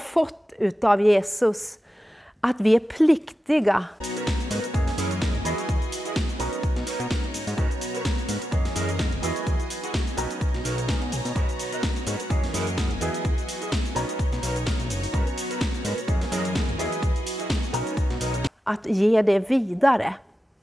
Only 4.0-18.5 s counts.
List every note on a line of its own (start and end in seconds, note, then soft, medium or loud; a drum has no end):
4.00 4.70 F#3 medium
4.00 4.70 B3 medium
4.00 4.73 B3 medium
4.00 4.70 C#4 medium
4.00 4.70 D#4 medium
4.00 4.73 F#4 medium
4.00 4.72 C#5 medium
4.00 4.71 A#5 medium
4.00 4.72 A#5 medium
4.00 muted clean electric guitar stroke soft
4.00 open hi-hat loud
4.04 cabasa medium
4.15 4.33 F#4 medium
4.15 4.33 A#4 medium
4.15 4.34 B4 medium
4.15 4.34 C#5 loud
4.15 closed hi-hat medium
4.15 cabasa soft
4.27 kick loud
4.27 snare loud
4.27 closed hi-hat medium
4.27 cabasa soft
4.40 closed hi-hat soft
4.40 cabasa soft
4.50 4.60 G#2 loud
4.50 4.63 F#4 medium
4.50 4.64 A#4 medium
4.50 4.64 B4 medium
4.50 4.64 D#5 loud
4.50 open hi-hat loud
4.50 cabasa medium
4.64 closed hi-hat soft
4.64 cabasa soft
4.73 4.91 F#2 medium
4.73 5.41 E3 medium
4.73 5.44 E3 medium
4.73 5.41 A#3 medium
4.73 5.41 C#4 medium
4.73 5.41 G#4 medium
4.73 5.45 A#4 medium
4.73 6.38 D#5 medium
4.73 5.41 D#5 medium
4.73 6.38 G#5 medium
4.73 muted clean electric guitar stroke soft
4.73 kick loud
4.73 closed hi-hat medium
4.73 cabasa soft
4.88 snare soft
4.88 open hi-hat medium
4.97 5.36 F#2 loud
4.97 5.11 E4 loud
4.97 5.11 G#4 loud
4.97 5.11 A#4 loud
4.97 5.12 C#5 loud
4.97 open hi-hat loud
4.97 cabasa medium
5.11 closed hi-hat soft
5.11 cabasa soft
5.21 5.34 E4 medium
5.21 5.35 G#4 medium
5.21 5.35 A#4 medium
5.21 5.35 D#5 medium
5.21 kick loud
5.21 snare loud
5.21 closed hi-hat medium
5.21 cabasa soft
5.35 5.42 F#1 medium
5.35 closed hi-hat soft
5.44 5.54 E2 medium
5.44 6.35 F#3 medium
5.44 6.35 B3 medium
5.44 5.84 E4 medium
5.44 6.36 E4 medium
5.44 6.39 F#4 medium
5.44 5.84 F#4 medium
5.44 5.84 G#4 medium
5.44 6.36 G#4 medium
5.44 6.36 D#5 medium
5.44 5.85 D#5 loud
5.44 open hi-hat loud
5.44 cabasa medium
5.58 closed hi-hat soft
5.58 cabasa soft
5.69 5.78 E2 loud
5.69 kick loud
5.69 closed hi-hat medium
5.69 cabasa soft
5.82 closed hi-hat soft
5.82 cabasa soft
5.92 muted clean electric guitar stroke soft
5.92 open hi-hat loud
5.92 cabasa medium
6.05 6.22 E4 medium
6.05 6.23 F#4 medium
6.05 6.23 G#4 medium
6.05 6.23 D#5 loud
6.05 closed hi-hat medium
6.05 cabasa soft
6.16 kick loud
6.16 snare loud
6.16 closed hi-hat medium
6.16 cabasa soft
6.29 closed hi-hat soft
6.29 cabasa soft
6.39 6.49 B1 loud
6.39 7.53 F#3 medium
6.39 7.53 B3 medium
6.39 7.54 C#4 medium
6.39 6.78 D#4 medium
6.39 7.57 D#4 medium
6.39 7.54 D#4 medium
6.39 6.78 A#4 medium
6.39 6.79 B4 medium
6.39 8.50 C#5 medium
6.39 6.79 C#5 loud
6.39 7.57 A#5 medium
6.39 7.54 A#5 loud
6.39 open hi-hat loud
6.39 cabasa medium
6.53 closed hi-hat soft
6.53 cabasa soft
6.63 kick loud
6.63 closed hi-hat medium
6.63 cabasa soft
6.76 6.84 B2 medium
6.76 snare soft
6.76 closed hi-hat soft
6.86 7.00 D#4 loud
6.86 7.00 A#4 loud
6.86 7.00 B4 loud
6.86 7.00 C#5 loud
6.86 open hi-hat loud
6.86 cabasa medium
7.00 7.07 B2 loud
7.00 closed hi-hat soft
7.00 cabasa soft
7.10 7.23 D#4 medium
7.10 7.23 A#4 medium
7.10 7.24 B4 medium
7.10 7.24 D#5 medium
7.10 kick loud
7.10 snare loud
7.10 closed hi-hat medium
7.10 cabasa soft
7.24 closed hi-hat soft
7.33 7.45 G#2 soft
7.33 muted clean electric guitar stroke soft
7.33 open hi-hat loud
7.33 cabasa medium
7.46 7.54 G#2 loud
7.46 muted clean electric guitar stroke soft
7.46 open hi-hat medium
7.46 cabasa soft
7.57 7.67 G#2 loud
7.57 8.48 F#3 medium
7.57 8.48 B3 medium
7.57 8.51 B3 medium
7.57 8.48 C#4 medium
7.57 8.48 D#4 medium
7.57 7.70 F#4 loud
7.57 8.51 F#4 medium
7.57 7.71 A#4 loud
7.57 7.71 B4 loud
7.57 7.71 C#5 loud
7.57 8.51 A#5 medium
7.57 8.48 A#5 medium
7.57 kick loud
7.57 closed hi-hat medium
7.57 cabasa soft
7.71 closed hi-hat soft
7.71 cabasa soft
7.80 muted clean electric guitar stroke soft
7.80 open hi-hat loud
7.80 cabasa medium
7.94 8.11 F#4 medium
7.94 8.11 A#4 medium
7.94 8.12 B4 medium
7.94 8.12 C#5 medium
7.94 closed hi-hat medium
7.94 cabasa soft
8.05 kick loud
8.05 snare loud
8.05 closed hi-hat medium
8.05 cabasa soft
8.18 closed hi-hat soft
8.18 cabasa soft
8.28 8.38 G#2 loud
8.28 8.41 F#4 medium
8.28 8.41 A#4 medium
8.28 8.42 B4 medium
8.28 8.42 C#5 loud
8.28 open hi-hat loud
8.28 cabasa medium
8.42 closed hi-hat medium
8.42 cabasa soft
8.51 8.69 F#2 medium
8.51 9.18 E3 medium
8.51 9.22 E3 medium
8.51 9.19 A#3 medium
8.51 9.19 C#4 medium
8.51 9.19 G#4 medium
8.51 9.22 A#4 medium
8.51 10.16 D#5 medium
8.51 9.19 D#5 medium
8.51 10.16 G#5 medium
8.51 muted clean electric guitar stroke soft
8.51 kick loud
8.51 closed hi-hat medium
8.51 cabasa soft
8.65 snare soft
8.65 open hi-hat medium
8.75 9.14 F#2 loud
8.75 8.88 E4 loud
8.75 8.89 G#4 loud
8.75 8.89 A#4 loud
8.75 8.89 D#5 loud
8.75 open hi-hat loud
8.75 cabasa medium
8.89 closed hi-hat medium
8.89 cabasa soft
8.98 9.12 E4 medium
8.98 9.12 G#4 medium
8.98 9.13 A#4 medium
8.98 9.13 D#5 loud
8.98 kick loud
8.98 snare loud
8.98 closed hi-hat medium
8.98 cabasa soft
9.12 9.20 F#1 medium
9.12 closed hi-hat soft
9.22 9.32 E2 medium
9.22 10.13 F#3 medium
9.22 10.13 B3 medium
9.22 9.61 E4 medium
9.22 10.14 E4 medium
9.22 9.62 F#4 medium
9.22 10.17 F#4 medium
9.22 9.62 G#4 medium
9.22 10.14 G#4 medium
9.22 10.13 D#5 medium
9.22 9.62 D#5 loud
9.22 open hi-hat loud
9.22 cabasa medium
9.36 closed hi-hat soft
9.36 cabasa soft
9.47 9.56 E2 loud
9.47 kick loud
9.47 closed hi-hat medium
9.47 cabasa soft
9.60 closed hi-hat soft
9.60 cabasa soft
9.69 muted clean electric guitar stroke soft
9.69 open hi-hat loud
9.69 cabasa medium
9.82 10.00 E4 medium
9.82 10.00 F#4 medium
9.82 10.01 G#4 medium
9.82 10.01 F#5 loud
9.82 closed hi-hat medium
9.82 cabasa soft
9.94 kick loud
9.94 snare loud
9.94 closed hi-hat medium
9.94 cabasa soft
10.07 closed hi-hat soft
10.07 cabasa soft
10.17 10.27 B1 loud
10.17 11.31 F#3 medium
10.17 11.31 B3 medium
10.17 11.31 C#4 medium
10.17 10.56 D#4 loud
10.17 11.34 D#4 medium
10.17 11.32 D#4 medium
10.17 10.56 A#4 medium
10.17 10.57 B4 medium
10.17 12.28 C#5 medium
10.17 10.57 C#5 loud
10.17 12.28 A#5 medium
10.17 11.32 A#5 loud
10.17 open hi-hat loud
10.17 cabasa medium
10.31 closed hi-hat medium
10.31 cabasa soft
10.41 10.63 D#5 medium
10.41 kick loud
10.41 closed hi-hat medium
10.41 cabasa soft
10.54 10.62 B2 medium
10.54 snare soft
10.54 closed hi-hat soft
10.64 10.95 B1 medium
10.64 10.77 D#4 loud
10.64 10.78 A#4 loud
10.64 10.78 B4 loud
10.64 10.78 C#5 loud
10.64 10.87 F#5 medium
10.64 open hi-hat loud
10.64 cabasa medium
10.78 closed hi-hat medium
10.78 cabasa soft
10.88 11.01 D#4 medium
10.88 11.01 A#4 medium
10.88 11.02 B4 medium
10.88 11.02 D#5 loud
10.88 11.10 G#5 medium
10.88 kick loud
10.88 snare loud
10.88 closed hi-hat medium
10.88 cabasa soft
11.02 11.14 B2 medium
11.02 closed hi-hat soft
11.11 11.21 B1 medium
11.11 11.34 G#5 medium
11.11 muted clean electric guitar stroke soft
11.11 open hi-hat loud
11.11 cabasa medium
11.24 11.32 B2 loud
11.24 muted clean electric guitar stroke soft
11.24 open hi-hat medium
11.24 cabasa soft
11.35 11.45 G#2 loud
11.35 12.26 F#3 medium
11.35 12.26 B3 medium
11.35 12.29 B3 medium
11.35 12.26 C#4 medium
11.35 12.26 D#4 medium
11.35 11.48 F#4 loud
11.35 12.29 F#4 medium
11.35 11.49 A#4 loud
11.35 11.49 B4 loud
11.35 11.49 C#5 loud
11.35 12.26 A#5 medium
11.35 kick loud
11.35 closed hi-hat medium
11.35 cabasa soft
11.49 closed hi-hat soft
11.49 cabasa soft
11.59 muted clean electric guitar stroke soft
11.59 open hi-hat loud
11.59 cabasa medium
11.72 11.89 F#4 medium
11.72 11.89 A#4 medium
11.72 11.90 B4 medium
11.72 11.90 D#5 loud
11.72 closed hi-hat medium
11.72 cabasa soft
11.83 kick loud
11.83 snare loud
11.83 closed hi-hat medium
11.83 cabasa soft
11.96 closed hi-hat soft
11.96 cabasa soft
12.06 12.16 G#2 loud
12.06 12.19 F#4 medium
12.06 12.20 A#4 medium
12.06 12.20 B4 medium
12.06 12.20 C#5 loud
12.06 open hi-hat loud
12.06 cabasa medium
12.20 closed hi-hat medium
12.20 cabasa soft
12.30 12.47 F#2 medium
12.30 12.97 E3 medium
12.30 13.00 E3 medium
12.30 12.97 A#3 medium
12.30 12.97 C#4 medium
12.30 12.97 G#4 medium
12.30 13.00 A#4 medium
12.30 13.94 D#5 medium
12.30 12.97 D#5 medium
12.30 13.94 G#5 medium
12.30 muted clean electric guitar stroke soft
12.30 kick loud
12.30 closed hi-hat medium
12.30 cabasa soft
12.44 snare soft
12.44 open hi-hat medium
12.53 12.92 F#2 loud
12.53 12.67 E4 loud
12.53 12.67 G#4 loud
12.53 12.67 A#4 loud
12.53 12.68 F#5 loud
12.53 open hi-hat loud
12.53 cabasa medium
12.67 closed hi-hat medium
12.67 cabasa soft
12.77 12.90 E4 medium
12.77 12.90 G#4 medium
12.77 12.91 A#4 medium
12.77 12.91 F#5 loud
12.77 kick loud
12.77 snare loud
12.77 closed hi-hat medium
12.77 cabasa soft
12.91 12.98 F#1 medium
12.91 closed hi-hat soft
13.00 13.10 E2 medium
13.00 13.91 F#3 medium
13.00 13.91 B3 medium
13.00 13.39 E4 loud
13.00 13.92 E4 medium
13.00 13.40 F#4 medium
13.00 13.95 F#4 medium
13.00 13.40 G#4 medium
13.00 13.92 G#4 medium
13.00 13.91 D#5 medium
13.00 13.40 D#5 loud
13.00 open hi-hat loud
13.00 cabasa medium
13.14 closed hi-hat medium
13.14 cabasa soft
13.25 13.34 E2 loud
13.25 kick loud
13.25 closed hi-hat medium
13.25 cabasa soft
13.38 closed hi-hat soft
13.38 cabasa soft
13.48 muted clean electric guitar stroke soft
13.48 open hi-hat loud
13.48 cabasa medium
13.61 13.78 E4 medium
13.61 13.78 F#4 medium
13.61 13.79 G#4 medium
13.61 13.79 D#5 medium
13.61 closed hi-hat medium
13.61 cabasa soft
13.72 kick loud
13.72 snare loud
13.72 closed hi-hat medium
13.72 cabasa soft
13.85 closed hi-hat soft
13.85 cabasa soft
13.95 14.05 B1 loud
13.95 15.09 F#3 medium
13.95 15.09 B3 medium
13.95 15.09 C#4 medium
13.95 14.34 D#4 medium
13.95 15.13 D#4 medium
13.95 15.10 D#4 medium
13.95 14.34 A#4 medium
13.95 14.35 B4 medium
13.95 16.06 C#5 medium
13.95 14.35 C#5 loud
13.95 16.06 A#5 medium
13.95 15.10 A#5 loud
13.95 open hi-hat loud
13.95 cabasa medium
14.09 closed hi-hat medium
14.09 cabasa soft
14.19 kick loud
14.19 closed hi-hat medium
14.19 cabasa soft
14.32 14.40 B2 medium
14.32 snare soft
14.32 closed hi-hat soft
14.32 cabasa soft
14.42 14.73 B1 medium
14.42 14.55 D#4 loud
14.42 14.56 A#4 loud
14.42 14.56 B4 loud
14.42 14.56 C#5 loud
14.42 open hi-hat loud
14.42 cabasa medium
14.56 closed hi-hat medium
14.56 cabasa soft
14.65 14.79 D#4 medium
14.65 14.79 A#4 medium
14.65 14.80 B4 medium
14.65 14.80 D#5 loud
14.65 kick loud
14.65 snare loud
14.65 closed hi-hat medium
14.65 cabasa soft
14.80 14.92 B1 medium
14.80 closed hi-hat soft
14.80 cabasa soft
14.89 15.07 F#1 medium
14.89 muted clean electric guitar stroke soft
14.89 open hi-hat loud
14.89 cabasa medium
15.02 muted clean electric guitar stroke soft
15.02 open hi-hat medium
15.02 cabasa soft
15.13 15.23 G#2 loud
15.13 16.04 F#3 medium
15.13 16.04 B3 medium
15.13 16.07 B3 medium
15.13 16.04 C#4 medium
15.13 16.04 D#4 medium
15.13 15.26 F#4 loud
15.13 16.07 F#4 medium
15.13 15.27 A#4 loud
15.13 15.27 B4 loud
15.13 15.27 C#5 loud
15.13 16.04 A#5 medium
15.13 kick loud
15.13 closed hi-hat medium
15.13 cabasa soft
15.27 closed hi-hat soft
15.27 cabasa soft
15.36 muted clean electric guitar stroke soft
15.36 open hi-hat loud
15.36 cabasa medium
15.49 15.67 F#4 medium
15.49 15.67 A#4 medium
15.49 15.68 B4 medium
15.49 15.68 C#5 medium
15.49 closed hi-hat medium
15.49 cabasa soft
15.61 kick loud
15.61 snare loud
15.61 closed hi-hat medium
15.61 cabasa soft
15.74 closed hi-hat soft
15.74 cabasa soft
15.83 15.94 G#2 loud
15.83 15.97 F#4 medium
15.83 15.97 A#4 medium
15.83 15.98 B4 medium
15.83 15.98 C#5 loud
15.83 open hi-hat loud
15.83 cabasa medium
15.98 closed hi-hat medium
15.98 cabasa soft
16.07 16.25 F#2 medium
16.07 16.74 E3 medium
16.07 16.78 E3 medium
16.07 16.75 A#3 medium
16.07 16.75 C#4 medium
16.07 16.75 G#4 medium
16.07 16.78 A#4 medium
16.07 17.72 D#5 medium
16.07 16.75 D#5 medium
16.07 17.72 G#5 medium
16.07 muted clean electric guitar stroke soft
16.07 kick loud
16.07 closed hi-hat medium
16.07 cabasa soft
16.21 snare soft
16.21 open hi-hat medium
16.31 16.70 F#2 medium
16.31 16.44 E4 loud
16.31 16.45 G#4 loud
16.31 16.45 A#4 loud
16.31 16.45 D#5 loud
16.31 open hi-hat loud
16.31 cabasa medium
16.45 closed hi-hat medium
16.45 cabasa soft
16.54 16.68 E4 medium
16.54 16.68 G#4 medium
16.54 16.69 A#4 medium
16.54 16.69 F#5 medium
16.54 kick loud
16.54 snare loud
16.54 closed hi-hat medium
16.54 cabasa soft
16.68 16.76 F#1 medium
16.68 closed hi-hat soft
16.78 16.88 E2 medium
16.78 17.69 F#3 medium
16.78 17.69 B3 medium
16.78 17.17 E4 medium
16.78 17.69 E4 medium
16.78 17.18 F#4 medium
16.78 17.73 F#4 medium
16.78 17.18 G#4 medium
16.78 17.70 G#4 medium
16.78 17.69 D#5 medium
16.78 17.18 D#5 loud
16.78 open hi-hat loud
16.78 cabasa medium
16.92 closed hi-hat medium
16.92 cabasa soft
17.03 17.12 E2 loud
17.03 kick loud
17.03 closed hi-hat medium
17.03 cabasa soft
17.16 closed hi-hat soft
17.16 cabasa soft
17.25 muted clean electric guitar stroke soft
17.25 open hi-hat loud
17.25 cabasa medium
17.38 17.56 E4 medium
17.38 17.56 F#4 medium
17.38 17.57 G#4 medium
17.38 17.57 D#5 loud
17.38 closed hi-hat medium
17.38 cabasa soft
17.50 kick loud
17.50 snare loud
17.50 closed hi-hat medium
17.50 cabasa soft
17.63 closed hi-hat soft
17.63 cabasa soft
17.73 17.83 B1 loud
17.73 18.47 F#3 medium
17.73 18.47 B3 medium
17.73 18.47 C#4 medium
17.73 18.12 D#4 loud
17.73 18.47 D#4 medium
17.73 18.12 A#4 medium
17.73 18.13 B4 medium
17.73 18.47 C#5 medium
17.73 18.13 C#5 loud
17.73 18.47 A#5 medium
17.73 18.47 A#5 loud
17.73 open hi-hat loud
17.73 cabasa medium
17.87 closed hi-hat medium
17.87 cabasa soft
17.97 kick loud
17.97 closed hi-hat medium
17.97 cabasa soft
18.10 18.18 B2 medium
18.10 snare soft
18.10 closed hi-hat soft
18.20 18.47 B1 medium
18.20 18.33 D#4 loud
18.20 18.34 A#4 loud
18.20 18.34 B4 loud
18.20 18.34 D#5 loud
18.20 open hi-hat loud
18.20 cabasa medium
18.34 closed hi-hat medium
18.34 cabasa soft
18.44 18.47 D#4 medium
18.44 18.47 A#4 medium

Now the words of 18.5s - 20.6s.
att ge det vidare.